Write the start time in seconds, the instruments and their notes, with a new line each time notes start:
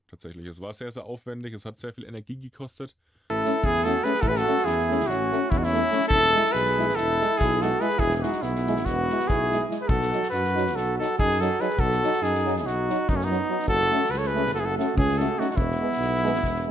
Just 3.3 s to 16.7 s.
Already playing: tuba A1, flugelhorn E4, trumpet A4
3.44 euphonium A3, trombone C#4, snare
3.63 tuba E2, flugelhorn E4, trumpet G#4, kick
3.76 snare
3.84 euphonium A3, trombone C#4, flugelhorn F#4, trumpet A4, snare
4.04 euphonium A3, trombone C#4, flugelhorn G#4, trumpet B4, snare
4.14 snare
4.21 tuba A1, flugelhorn E4, trumpet A4, kick
4.28 flugelhorn G#4, trumpet B4
4.35 trumpet A4, snare
4.39 flugelhorn F#4
4.45 euphonium A3, trombone C#4, snare
4.57 snare
4.64 tuba E2, flugelhorn E4, trumpet G#4, snare
4.79 snare
4.88 euphonium A3, trombone C#4, snare
5.00 snare
5.07 tuba A1, flugelhorn C#4, trumpet F#4, snare
5.31 euphonium A3, trombone C#4, snare
5.50 tuba E2, flugelhorn C#4, trumpet E4, kick
5.58 flugelhorn D#4, trumpet F#4
5.63 flugelhorn C#4, trumpet E4, snare
5.72 euphonium A3, trombone C#4, snare
5.90 euphonium A3, trombone C#4, snare
6.00 snare
6.08 tuba E1, flugelhorn E4, trumpet A4, kick
6.23 snare
6.33 euphonium G#3, trombone E4, snare
6.45 snare
6.52 tuba B1, flugelhorn G#4, trumpet B4, snare
6.66 snare
6.77 euphonium G#3, trombone E4, snare
6.89 snare
6.95 tuba E1, flugelhorn E4, trumpet A4, snare
7.20 euphonium G#3, trombone E4, snare
7.38 tuba B1, flugelhorn E4, trumpet G#4, kick
7.51 snare
7.62 euphonium G#3, trombone E4, flugelhorn F#4, trumpet A4, snare
7.80 euphonium G#3, trombone E4, flugelhorn G#4, trumpet B4, snare
7.89 snare
7.98 tuba E1, flugelhorn E4, trumpet G#4, kick
8.10 snare
8.16 flugelhorn E4, trumpet G#4
8.22 euphonium G#3, flugelhorn D#4, trombone E4, trumpet F#4, snare
8.32 snare
8.42 tuba B1, flugelhorn B3, trumpet E4, snare
8.55 snare
8.66 euphonium G#3, trombone E4, snare
8.76 snare
8.85 tuba E1, flugelhorn B3, trumpet F#4, kick, snare
9.10 euphonium G#3, trombone E4, snare
9.20 snare
9.27 tuba B1, flugelhorn E4, trumpet G#4, kick
9.51 euphonium G#3, trombone E4, snare
9.70 euphonium G#3, trombone E4, snare
9.81 flugelhorn G#4, trumpet B4
9.88 tuba B1, flugelhorn F#4, trumpet A4, kick
10.01 snare
10.12 euphonium F#3, trombone D#4, snare
10.23 snare
10.30 tuba F#2, flugelhorn F#4, trumpet B4, snare
10.44 snare
10.55 euphonium F#3, trombone D#4, snare
10.66 snare
10.75 tuba B1, flugelhorn F#4, trumpet A4, snare
10.98 euphonium F#3, trombone D#4, flugelhorn F#4, trumpet A4, snare
11.19 tuba F#2, flugelhorn D#4, trumpet G#4, kick
11.31 snare
11.40 euphonium F#3, trombone D#4, flugelhorn F#4, trumpet A4, snare
11.60 euphonium F#3, trombone D#4, flugelhorn G#4, trumpet B4, snare
11.70 snare
11.78 tuba B1, flugelhorn F#4, trumpet A4, kick
11.91 snare
12.02 euphonium F#3, trombone D#4, snare
12.13 snare
12.22 tuba F#2, flugelhorn D#4, trumpet G#4, snare
12.35 snare
12.44 euphonium F#3, trombone D#4, snare
12.56 flugelhorn E4, trumpet G#4, snare
12.66 tuba B1, flugelhorn D#4, trumpet F#4, snare
12.89 euphonium F#3, trombone D#4, snare
13.09 tuba F#2, flugelhorn B3, trumpet D#4, kick
13.16 flugelhorn A3, trumpet C#4
13.21 flugelhorn B3, trumpet D#4, snare
13.29 euphonium F#3, trombone D#4, snare
13.49 euphonium F#3, trombone D#4
13.60 snare
13.67 tuba F#1, flugelhorn F#4, trumpet A4, kick
13.81 snare
13.90 euphonium A3, trombone C#4, snare
14.04 snare
14.10 tuba C#2, flugelhorn F#4, trumpet B4, snare
14.18 flugelhorn A4, trumpet C#5
14.23 trumpet B4, snare
14.28 flugelhorn G#4
14.34 euphonium A3, trombone C#4, snare
14.46 snare
14.53 tuba F#1, flugelhorn F#4, trumpet A4, snare
14.59 flugelhorn E4, trumpet G#4
14.65 flugelhorn F#4, trumpet A4
14.77 euphonium A3, trombone C#4, flugelhorn F#4, trumpet A4, snare
14.96 tuba C#2, flugelhorn C#4, trumpet G#4, kick
15.09 snare
15.18 euphonium A3, trombone C#4, flugelhorn F#4, trumpet A4, snare
15.38 euphonium A3, trombone C#4, flugelhorn D#4, trumpet F#4, snare
15.49 flugelhorn D#4, trumpet F#4, snare
15.55 tuba E1, flugelhorn B3, trumpet E4, kick
15.72 snare
15.80 euphonium G#3, trombone B3
15.92 snare
15.98 tuba B1, snare
16.14 snare
16.23 euphonium G#3, trombone B3, snare
16.35 snare
16.42 tuba E1, kick, snare
16.56 snare
16.67 euphonium G#3